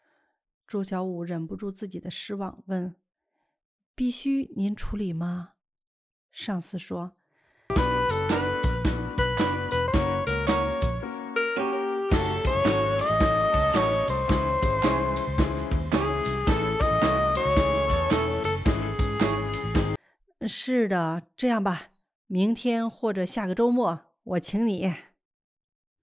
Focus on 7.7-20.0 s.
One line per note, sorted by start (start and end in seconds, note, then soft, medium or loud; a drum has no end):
7.76 8.02 B1 loud
7.76 7.96 B3 loud
7.76 7.96 D4 medium
7.76 7.96 F#4 medium
7.76 7.97 B4 loud
7.76 8.12 B4 loud
7.76 kick loud
7.76 snare loud
7.76 closed hi-hat medium
8.08 8.51 F#1 medium
8.08 8.22 B3 medium
8.08 8.23 D4 medium
8.08 8.23 F#4 medium
8.08 8.32 A4 loud
8.08 8.23 B4 medium
8.08 closed hi-hat medium
8.08 tambourine medium
8.30 8.69 B3 medium
8.30 8.43 D4 medium
8.30 8.69 D4 medium
8.30 8.44 F#4 medium
8.30 8.69 F#4 medium
8.30 8.44 B4 medium
8.30 8.82 B4 medium
8.30 8.69 B4 medium
8.30 8.44 D5 medium
8.30 snare loud
8.30 clap medium
8.30 closed hi-hat medium
8.30 tambourine loud
8.63 9.06 A#1 medium
8.63 kick loud
8.63 closed hi-hat medium
8.63 tambourine medium
8.84 9.23 B3 medium
8.84 9.23 D4 medium
8.84 9.23 F#4 medium
8.84 9.23 B4 medium
8.84 kick medium
8.84 snare loud
8.84 closed hi-hat medium
8.84 tambourine medium
9.17 9.39 B1 medium
9.17 9.69 B4 loud
9.17 kick medium
9.17 closed hi-hat medium
9.38 9.65 F#1 medium
9.38 9.77 B3 medium
9.38 9.52 D4 medium
9.38 9.77 D4 medium
9.38 9.52 F#4 medium
9.38 9.77 F#4 medium
9.38 9.53 B4 medium
9.38 9.78 B4 medium
9.38 9.53 D5 loud
9.38 snare loud
9.38 clap medium
9.38 closed hi-hat loud
9.38 tambourine medium
9.71 9.89 E1 medium
9.71 9.87 B4 loud
9.71 closed hi-hat medium
9.71 tambourine medium
9.88 9.94 C5 medium
9.93 10.19 F#1 loud
9.93 10.14 A#3 loud
9.93 10.14 C#4 loud
9.93 10.14 F#4 loud
9.93 10.14 A#4 loud
9.93 10.26 C#5 loud
9.93 kick loud
9.93 snare loud
9.93 closed hi-hat medium
9.93 tambourine soft
10.27 10.69 C#2 loud
10.27 10.40 A#3 medium
10.27 10.40 C#4 medium
10.27 10.40 F#4 medium
10.27 10.46 A#4 medium
10.27 10.41 A#4 medium
10.27 closed hi-hat medium
10.27 tambourine medium
10.47 10.85 A#3 medium
10.47 10.85 C#4 medium
10.47 10.61 C#4 medium
10.47 10.85 F#4 medium
10.47 10.61 F#4 medium
10.47 10.86 A#4 medium
10.47 10.62 A#4 medium
10.47 10.98 C#5 medium
10.47 10.62 C#5 medium
10.47 snare loud
10.47 clap medium
10.47 closed hi-hat medium
10.47 tambourine loud
10.81 10.98 A#1 medium
10.81 kick medium
10.81 closed hi-hat medium
10.81 tambourine medium
11.02 11.39 A#3 medium
11.02 11.40 C#4 medium
11.02 11.40 F#4 medium
11.02 11.40 A#4 medium
11.36 11.56 A#4 loud
11.57 11.95 A#3 medium
11.57 11.70 C#4 loud
11.57 11.95 C#4 medium
11.57 11.70 F#4 loud
11.57 12.16 G4 medium
11.57 11.70 A#4 medium
11.57 11.95 A#4 medium
11.57 11.70 C#5 loud
11.57 11.95 F#5 medium
12.10 12.38 F#1 loud
12.10 12.38 F#3 loud
12.10 12.31 F#3 medium
12.10 12.32 A3 medium
12.10 12.37 C#4 loud
12.10 12.31 C#4 medium
12.10 12.32 F#4 medium
12.10 12.38 A4 loud
12.10 12.32 A4 loud
12.10 12.46 A4 loud
12.10 kick loud
12.10 snare loud
12.10 crash loud
12.10 tambourine soft
12.43 12.57 F#3 medium
12.43 12.62 G#3 medium
12.43 12.57 A3 medium
12.43 12.57 C#4 medium
12.43 12.62 E4 medium
12.43 12.57 F#4 medium
12.43 12.62 G#4 loud
12.43 12.57 A4 medium
12.43 12.97 C#5 loud
12.43 kick medium
12.43 ride medium
12.43 tambourine medium
12.55 12.63 F#1 medium
12.64 13.00 G#1 loud
12.64 12.92 C#3 medium
12.64 13.02 F#3 medium
12.64 13.03 A3 medium
12.64 12.92 A3 medium
12.64 12.78 C#4 medium
12.64 13.03 C#4 medium
12.64 13.03 F#4 medium
12.64 12.92 F#4 loud
12.64 12.79 F#4 loud
12.64 13.03 A4 medium
12.64 12.79 A4 medium
12.64 12.79 C#5 medium
12.64 snare loud
12.64 clap loud
12.64 ride medium
12.64 tambourine loud
12.97 13.15 G#3 loud
12.97 13.15 E4 loud
12.97 13.15 G#4 loud
12.97 ride medium
12.97 tambourine medium
13.01 13.78 D#5 loud
13.09 13.44 A1 medium
13.18 13.46 F#3 medium
13.18 13.57 F#3 medium
13.18 13.57 A3 medium
13.18 13.46 C#4 medium
13.18 13.57 C#4 medium
13.18 13.58 F#4 medium
13.18 13.46 A4 medium
13.18 13.57 A4 medium
13.18 kick loud
13.18 snare loud
13.18 ride medium
13.18 tambourine medium
13.38 snare soft
13.50 13.70 C#2 medium
13.50 14.03 F#3 loud
13.50 14.03 C#4 loud
13.50 14.04 A4 loud
13.50 kick medium
13.55 ride medium
13.55 tambourine soft
13.74 14.00 A1 medium
13.74 14.12 F#3 medium
13.74 14.12 A3 medium
13.74 13.87 C#4 medium
13.74 14.12 C#4 medium
13.74 13.87 F#4 medium
13.74 14.12 F#4 medium
13.74 13.88 A4 medium
13.74 14.12 A4 medium
13.74 13.88 C#5 loud
13.74 14.09 C#5 loud
13.74 snare loud
13.74 clap loud
13.74 ride medium
13.74 tambourine medium
14.08 14.25 C2 medium
14.08 15.69 C5 loud
14.08 ride medium
14.08 tambourine medium
14.28 14.55 C#2 loud
14.28 14.48 E3 medium
14.28 14.49 G#3 medium
14.28 14.49 C#4 medium
14.28 14.49 E4 medium
14.28 14.49 G#4 loud
14.28 kick loud
14.28 snare loud
14.28 ride medium
14.61 14.79 G#1 medium
14.61 14.75 E3 medium
14.61 14.75 G#3 medium
14.61 14.75 C#4 medium
14.61 14.75 E4 medium
14.61 14.75 G#4 medium
14.61 kick medium
14.61 ride medium
14.61 tambourine medium
14.83 15.18 C2 medium
14.83 15.21 E3 loud
14.83 15.21 G#3 medium
14.83 14.97 C#4 medium
14.83 15.21 C#4 medium
14.83 15.21 E4 medium
14.83 14.97 E4 loud
14.83 15.21 G#4 loud
14.83 14.97 G#4 medium
14.83 14.97 C#5 loud
14.83 snare loud
14.83 clap loud
14.83 ride medium
14.83 tambourine loud
15.16 ride medium
15.16 tambourine medium
15.27 15.62 C#2 medium
15.38 15.76 E3 medium
15.38 15.76 G#3 medium
15.38 15.76 C#4 medium
15.38 15.76 E4 medium
15.38 15.76 G#4 loud
15.38 kick medium
15.38 snare loud
15.38 ride medium
15.38 tambourine medium
15.55 snare soft
15.71 15.88 D#2 medium
15.71 kick medium
15.71 ride medium
15.92 16.19 C#2 medium
15.92 16.30 E3 medium
15.92 16.30 G#3 medium
15.92 16.05 C#4 medium
15.92 16.30 C#4 medium
15.92 16.06 E4 medium
15.92 16.30 E4 medium
15.92 16.30 G#4 medium
15.92 16.06 G#4 medium
15.92 16.51 G#4 loud
15.92 16.06 C#5 loud
15.92 snare loud
15.92 clap loud
15.92 ride medium
15.92 tambourine medium
16.25 16.43 C2 medium
16.25 ride medium
16.25 tambourine medium
16.46 16.73 A1 loud
16.46 16.67 E3 medium
16.46 16.74 E3 loud
16.46 16.67 A3 medium
16.46 16.73 C#4 loud
16.46 16.67 C#4 medium
16.46 16.67 E4 medium
16.46 16.73 A4 loud
16.46 16.67 A4 loud
16.46 16.83 A4 loud
16.46 kick loud
16.46 snare loud
16.46 ride medium
16.46 tambourine soft
16.79 16.93 E3 medium
16.79 16.97 G#3 medium
16.79 16.93 A3 medium
16.79 16.93 C#4 medium
16.79 16.97 E4 medium
16.79 16.93 E4 medium
16.79 16.97 G#4 medium
16.79 16.93 A4 medium
16.79 17.36 D#5 loud
16.79 kick medium
16.79 ride medium
16.79 tambourine medium
16.91 16.99 A1 loud
17.02 17.36 C2 loud
17.02 17.39 E3 medium
17.02 17.28 F#3 medium
17.02 17.40 A3 medium
17.02 17.15 C#4 medium
17.02 17.39 C#4 medium
17.02 17.28 D#4 medium
17.02 17.15 E4 medium
17.02 17.40 E4 medium
17.02 17.28 F#4 loud
17.02 17.15 A4 medium
17.02 17.40 A4 medium
17.02 17.15 C#5 loud
17.02 snare loud
17.02 clap loud
17.02 ride medium
17.02 tambourine loud
17.34 17.52 F#3 loud
17.34 17.52 D#4 loud
17.34 17.52 F#4 loud
17.34 18.08 C#5 loud
17.34 ride medium
17.34 tambourine medium
17.45 17.89 C#2 loud
17.56 17.94 E3 medium
17.56 17.83 G#3 medium
17.56 17.94 A3 medium
17.56 17.94 C#4 medium
17.56 17.83 E4 medium
17.56 17.94 E4 medium
17.56 17.83 G#4 loud
17.56 17.94 A4 medium
17.56 kick loud
17.56 snare loud
17.56 ride medium
17.56 tambourine medium
17.74 snare soft
17.88 18.06 E2 medium
17.88 18.40 E3 loud
17.88 18.40 C#4 loud
17.88 18.40 A4 loud
17.88 kick medium
17.88 ride medium
17.88 tambourine soft
18.11 18.37 E1 loud
18.11 18.48 E3 medium
18.11 18.48 A3 medium
18.11 18.24 C#4 loud
18.11 18.48 C#4 medium
18.11 18.24 E4 loud
18.11 18.49 E4 medium
18.11 18.42 A4 loud
18.11 18.49 A4 medium
18.11 18.24 A4 loud
18.11 18.24 C#5 loud
18.11 snare loud
18.11 clap medium
18.11 ride medium
18.11 tambourine medium
18.44 18.61 F#1 medium
18.44 18.54 A4 medium
18.44 ride medium
18.44 tambourine medium
18.65 18.91 G#1 loud
18.65 18.85 E3 loud
18.65 18.85 G#3 loud
18.65 18.85 C#4 medium
18.65 18.85 E4 medium
18.65 18.86 G#4 loud
18.65 19.96 G#4 medium
18.65 kick loud
18.65 snare loud
18.65 ride medium
18.65 tambourine soft
18.99 19.15 G#2 medium
18.99 19.11 E3 medium
18.99 19.11 G#3 medium
18.99 19.12 C#4 medium
18.99 19.12 E4 medium
18.99 19.12 G#4 medium
18.99 kick medium
18.99 ride medium
18.99 tambourine medium
19.20 19.54 G#1 loud
19.20 19.57 E3 medium
19.20 19.57 G#3 medium
19.20 19.57 C#4 medium
19.20 19.33 C#4 medium
19.20 19.57 E4 medium
19.20 19.33 E4 medium
19.20 19.57 G#4 medium
19.20 19.34 G#4 loud
19.20 19.34 C#5 medium
19.20 snare loud
19.20 clap loud
19.20 ride medium
19.20 tambourine loud
19.53 ride medium
19.53 tambourine medium
19.63 19.72 A1 medium
19.74 19.96 G#1 loud
19.74 19.96 D#3 medium
19.74 19.96 G#3 medium
19.74 19.96 C4 medium
19.74 19.96 D#4 medium
19.74 19.96 G#4 loud
19.74 kick medium
19.74 snare loud
19.74 ride medium
19.74 tambourine medium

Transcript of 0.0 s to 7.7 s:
周小五忍不住自己的失望，问：“必须您处理吗？”上司说